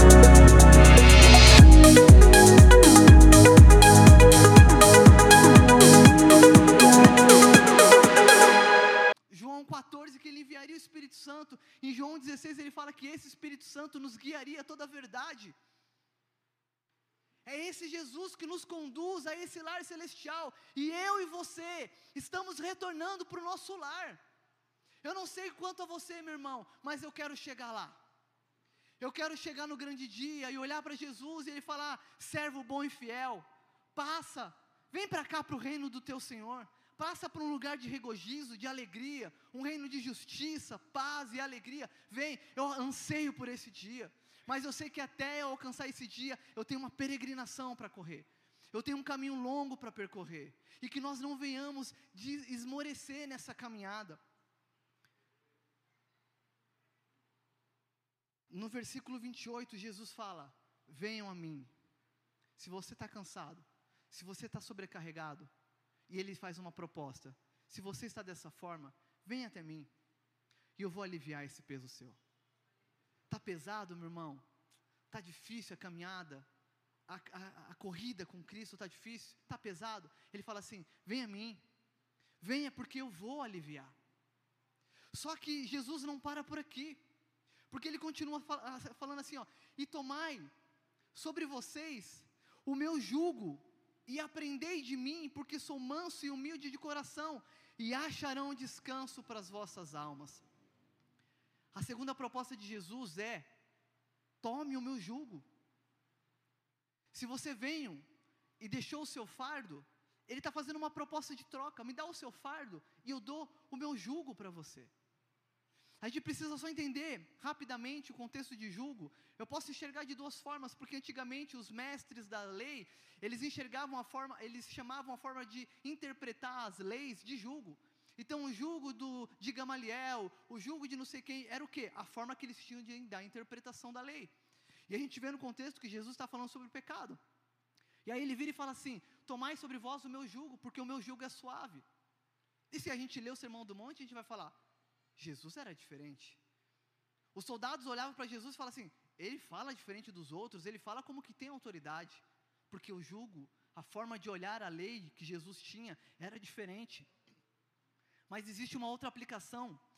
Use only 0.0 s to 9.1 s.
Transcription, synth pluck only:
0.10 0.18 D#5 medium
0.23 0.27 B4 loud
0.48 0.59 F#4 medium
0.60 0.68 F#5 medium
0.84 0.93 D#5 medium
0.97 1.02 B4 loud
1.22 1.33 F#4 medium
1.34 1.42 F#5 medium
1.59 1.67 G#5 medium
1.84 1.92 D#5 medium
1.96 2.01 B4 loud
2.21 2.33 G#4 medium
2.33 2.42 G#5 loud
2.58 2.66 D#5 medium
2.71 2.75 B4 loud
2.96 3.07 G#4 medium
3.08 3.16 G#5 loud
3.32 3.41 D#5 medium
3.45 3.50 B4 medium
3.70 3.81 G#4 medium
3.82 3.90 G#5 loud
4.07 4.15 D#5 medium
4.20 4.24 B4 loud
4.44 4.56 G#4 medium
4.56 4.65 G#5 loud
4.81 4.89 D#5 medium
4.94 4.99 B4 medium
5.19 5.30 G#4 medium
5.31 5.39 G#5 loud
5.56 5.64 D#5 medium
5.68 5.73 B4 loud
5.93 6.05 G#4 medium
6.05 6.13 G#5 loud
6.30 6.38 D#5 medium
6.43 6.47 B4 loud
6.68 6.79 G#4 medium
6.80 6.88 G#5 loud
7.04 7.13 D#5 medium
7.17 7.22 B4 loud
7.42 7.53 G#4 medium
7.54 7.62 G#5 loud
7.79 7.87 D#5 medium
7.92 7.96 B4 loud
8.16 8.28 G#4 medium
8.28 8.37 G#5 loud

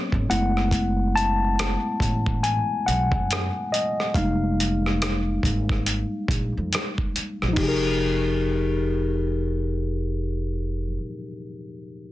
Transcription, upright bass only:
0.14 0.27 G#1 medium
0.31 1.74 F#1 medium
2.01 2.59 A1 medium
2.88 3.14 B1 medium
3.13 3.48 F#2 medium
4.15 5.39 F1 medium
5.44 6.02 G#1 medium
6.29 6.51 A#1 medium
6.57 6.70 F2 medium
7.17 muted upright bass stroke soft
7.42 7.56 A#1 medium
7.58 10.97 F1 medium

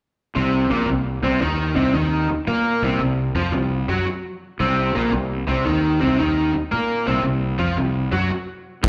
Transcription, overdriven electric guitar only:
0.35 0.70 C3 medium
0.35 0.70 C4 medium
0.70 0.88 A#2 medium
0.70 0.88 A#3 medium
0.89 1.17 C3 medium
1.23 1.41 C3 medium
1.23 1.41 C4 medium
1.41 1.75 D#3 medium
1.41 1.76 D#4 loud
1.76 1.94 C3 medium
1.76 1.94 C4 medium
1.94 2.28 D#3 medium
1.94 2.29 D#4 medium
2.30 muted overdriven electric guitar stroke medium
2.48 2.82 A#3 medium
2.48 2.82 A#4 loud
2.83 3.00 C3 medium
2.83 3.01 C4 medium
3.01 3.29 C3 medium
3.35 3.53 F3 medium
3.35 3.53 F4 medium
3.53 3.81 C3 medium
3.89 4.06 F#3 medium
3.89 4.06 F#4 medium
4.07 muted overdriven electric guitar stroke medium
4.60 4.94 C3 medium
4.60 4.94 C4 loud
4.95 5.12 A#2 medium
4.95 5.12 A#3 medium
5.13 5.41 C3 medium
5.47 5.65 C3 medium
5.47 5.65 C4 loud
5.65 5.99 D#3 medium
5.65 6.00 D#4 medium
6.00 6.18 C3 medium
6.00 6.18 C4 loud
6.19 6.53 D#3 medium
6.19 6.53 D#4 loud
6.54 muted overdriven electric guitar stroke soft
6.72 7.05 A#3 medium
6.72 7.06 A#4 medium
7.06 7.22 C3 medium
7.06 7.24 C4 medium
7.24 7.52 C3 medium
7.59 7.77 F3 medium
7.59 7.77 F4 medium
7.78 8.06 C3 medium
8.12 8.30 F#3 medium
8.12 8.30 F#4 loud
8.30 muted overdriven electric guitar stroke soft
8.83 8.88 C3 medium
8.83 8.88 C4 medium

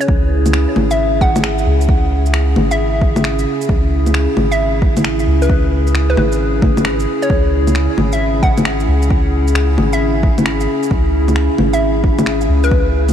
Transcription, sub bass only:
0.08 0.66 C#2 loud
0.76 1.65 G#1 medium
1.66 2.55 C#2 medium
2.56 3.45 G#1 medium
3.69 4.27 C#2 loud
4.37 5.26 G#1 medium
5.27 6.16 C#2 medium
6.17 7.06 G#1 medium
7.30 7.88 C#2 medium
7.97 8.87 G#1 medium
8.88 9.77 C#2 medium
9.78 10.67 G#1 medium
10.91 11.49 C#2 loud
11.58 12.48 G#1 medium
12.49 13.13 C#2 medium

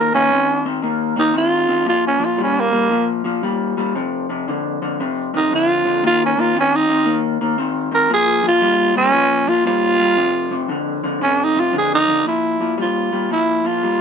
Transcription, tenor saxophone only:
0.00 0.14 A#4 medium
0.15 0.65 C#4 loud
1.20 1.36 D#4 loud
1.38 1.87 F4 loud
1.89 2.05 F4 loud
2.07 2.26 C#4 medium
2.25 2.40 F4 medium
2.44 2.62 C#4 medium
2.60 3.09 A#3 loud
5.37 5.52 D#4 medium
5.55 6.03 F4 medium
6.07 6.21 F4 loud
6.26 6.42 C#4 medium
6.40 6.56 F4 medium
6.60 6.77 C#4 loud
6.76 7.24 D#4 loud
7.95 8.11 A#4 medium
8.14 8.45 G#4 loud
8.48 8.97 F4 loud
8.97 9.50 C#4 loud
9.49 9.66 F4 medium
9.67 10.67 F4 loud
11.23 11.45 C#4 medium
11.44 11.61 D#4 medium
11.60 11.75 F4 loud
11.78 11.93 G#4 medium
11.95 12.27 D#4 loud
12.28 12.76 E4 medium
12.82 13.28 F4 medium
13.33 13.68 E4 medium
13.67 14.01 F4 medium

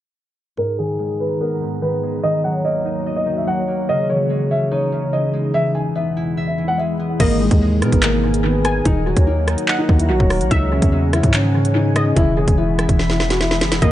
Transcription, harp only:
0.57 1.60 G#2 medium
0.79 1.80 D#3 medium
0.99 1.87 G#3 medium
1.40 2.71 B3 loud
1.61 2.28 G#2 medium
1.82 2.22 D#3 medium
2.03 2.28 G#3 medium
2.24 3.25 D#3 medium
2.45 3.32 F#3 medium
2.65 3.68 A#3 medium
2.85 4.15 D#4 medium
3.06 4.15 D#5 loud
3.26 3.94 D#3 medium
3.47 3.94 F#3 medium
3.68 6.01 A#3 medium
3.89 4.91 C#3 medium
4.09 4.97 E3 medium
4.30 5.32 G#3 medium
4.51 7.41 C#4 medium
4.71 5.60 D#4 loud
4.92 5.59 C#3 medium
5.13 5.53 E3 medium
5.33 5.59 G#3 medium
5.54 6.57 E3 medium
5.74 6.78 G#3 medium
5.95 6.99 B3 medium
6.17 7.47 E4 medium
6.37 7.47 E5 loud
6.58 7.25 E3 medium
6.79 7.25 G#3 medium
6.99 7.88 B3 medium
7.19 8.08 G#2 loud
7.41 8.08 D#3 medium
7.62 8.49 G#3 medium
7.82 9.95 A#4 medium
8.03 8.28 B2 loud
8.23 8.91 G#2 medium
8.44 8.84 D#3 medium
8.65 8.91 G#3 medium
8.86 9.87 D#3 medium
9.07 9.94 F#3 medium
9.27 10.30 A#3 medium
9.47 10.78 D#4 medium
9.68 10.78 D#5 loud
9.89 10.56 D#3 medium
10.09 10.56 F#3 medium
10.30 12.64 A#3 medium
10.51 11.39 C#3 medium
10.72 11.39 E3 medium
10.92 11.39 G#3 medium
11.13 13.91 C#4 medium
11.34 11.59 D#3 loud
11.54 12.22 C#3 medium
11.75 12.15 E3 medium
11.96 12.22 G#3 medium
12.16 13.19 E3 loud
12.37 13.40 G#3 medium
12.58 13.61 B3 medium
12.79 13.91 E4 medium
13.00 13.91 E5 loud
13.20 13.87 E3 medium
13.41 13.87 G#3 medium
13.62 13.91 B3 medium
13.81 13.91 G#2 loud

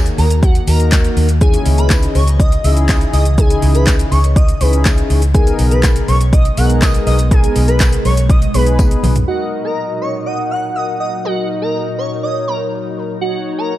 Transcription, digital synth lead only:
0.18 0.26 A#4 medium
0.43 0.59 F#4 medium
0.68 0.76 A#4 medium
1.41 1.57 G#4 loud
1.78 1.94 B4 medium
2.15 2.23 C#5 medium
2.40 2.56 D#5 medium
2.64 2.72 E5 medium
2.89 2.97 D#5 medium
3.13 3.21 D#5 medium
3.38 3.54 G#4 loud
3.75 3.91 B4 medium
4.11 4.19 C#5 medium
4.36 4.52 D#5 medium
4.61 4.69 B4 medium
5.34 5.51 G#4 loud
5.71 5.87 B4 medium
6.08 6.16 C#5 medium
6.33 6.49 D#5 medium
6.58 6.66 F#5 medium
6.82 6.90 D#5 medium
7.07 7.15 D#5 medium
7.31 7.47 G#4 loud
7.68 7.84 B4 medium
8.05 8.13 C#5 medium
8.29 8.46 D#5 medium
8.54 8.62 B4 medium
9.28 9.44 F#4 loud
9.65 9.81 A#4 medium
10.01 10.10 C#5 medium
10.26 10.42 D#5 medium
10.51 10.59 F#5 medium
10.75 10.84 D#5 medium
11.00 11.08 D#5 medium
11.25 11.41 F#4 medium
11.62 11.78 A#4 medium
11.98 12.07 C#5 medium
12.23 12.39 D#5 medium
12.48 12.56 A#4 medium
13.21 13.37 F#4 loud
13.58 13.74 A#4 medium

